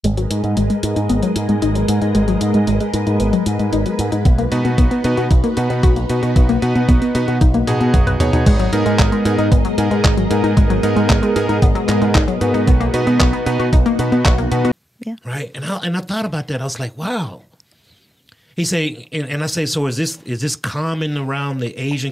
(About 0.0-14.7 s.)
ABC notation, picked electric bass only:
X:1
M:4/4
L:1/16
Q:1/4=114
K:G#m
V:1 name="Picked electric bass" clef=bass
G,,,2 G,, G,, G,,, z G,, G,, G,,, z G,, G,, G,,,2 G,, G,, | G,,,2 G,, G,, G,,, z G,, G,, G,,, z G,, G,, G,,, z G,, G,, | B,,,2 B,, B,, B,,, z B,, B,, B,,, z B,, B,, B,,,2 B,, B,, | B,,,2 B,, B,, B,,, z B,, B,, B,,,2 B,, B,, B,,,2 B,, B,, |
G,,,2 G,, G,, G,,, z G,, G,, G,,, z G,, G,, G,,,2 G,, G,, | G,,,2 G,, G,, G,,, z G,, G,, G,,, z G,, G,, G,,, z G,, G,, | B,,,2 B,, B,, B,,, z B,, B,, B,,, z B,, B,, B,,,2 B,, B,, |]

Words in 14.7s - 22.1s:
Yeah. Right. And I, and I thought about that. I was like, wow. He said, and, and I say, so is this is this common around the Asian